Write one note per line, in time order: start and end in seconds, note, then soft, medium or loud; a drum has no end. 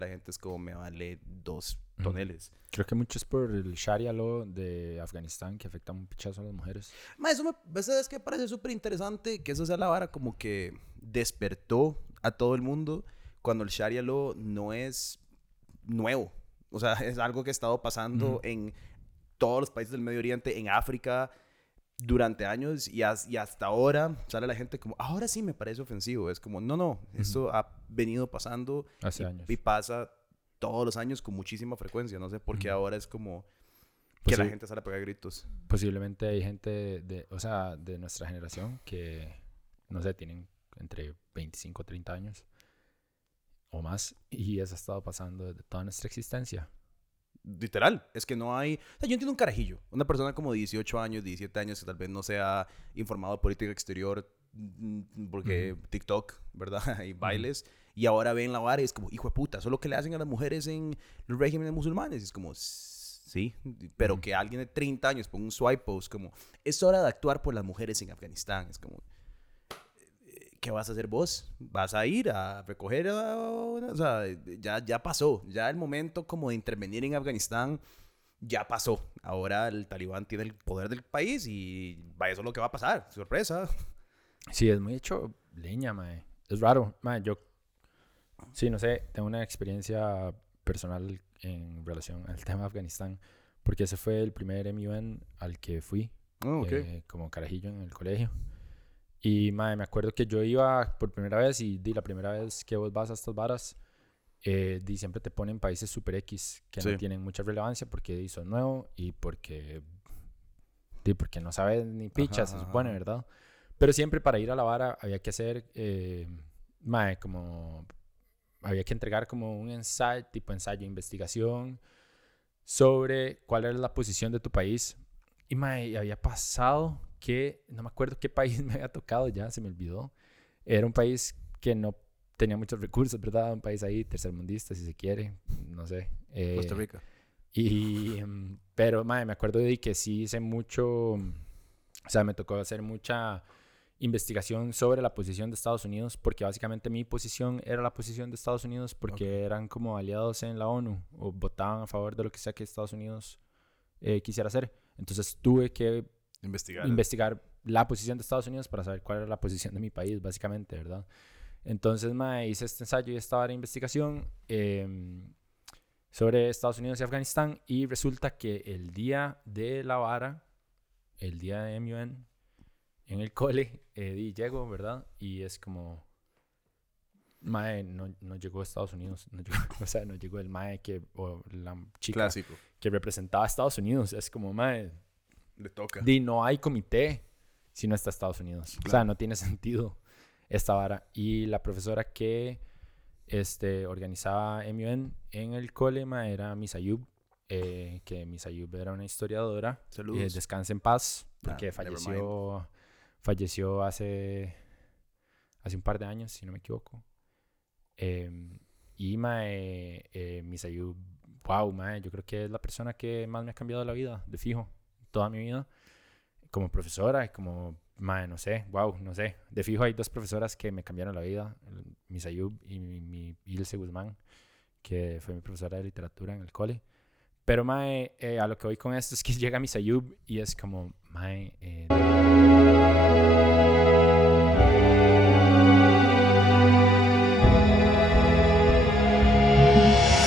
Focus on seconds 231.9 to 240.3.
231.90 234.54 E2 medium
231.90 233.12 C#4 medium
231.90 234.54 G#4 medium
231.90 234.58 G#4 medium
231.90 232.80 B4 soft
231.90 234.54 B4 soft
231.90 234.54 B4 medium
231.90 234.55 E5 soft
231.90 234.58 E5 soft
231.90 232.80 F#5 soft
233.16 234.58 B3 medium
233.86 236.00 E5 soft
234.58 237.39 G2 medium
234.58 235.28 D4 medium
234.58 237.40 G4 medium
234.58 237.44 G4 medium
234.58 240.25 B4 medium
234.58 240.05 B4 medium
234.58 237.40 F#5 medium
234.58 237.44 F#5 soft
234.58 239.90 D6 soft
234.58 239.18 D#6 soft
234.58 taiko medium
235.30 236.01 C#4 medium
235.64 237.79 F#5 medium
236.01 237.44 B3 medium
236.01 239.90 A6 soft
237.43 238.86 E2 soft
237.43 238.83 G#3 medium
237.43 240.05 G#4 soft
237.43 240.27 G#4 medium
237.43 238.83 E5 soft
237.43 238.87 E5 soft
237.43 taiko medium
237.43 reverse cymbal medium
238.14 taiko medium
238.68 taiko medium
238.86 240.09 C#2 soft
238.86 239.56 G#3 soft
238.86 240.27 F5 soft
238.86 240.06 F5 soft
239.22 taiko soft
239.56 240.27 F4 soft
239.56 240.27 F5 soft
239.56 taiko mid medium
239.76 taiko high medium
239.93 taiko low-mid medium
240.11 taiko low medium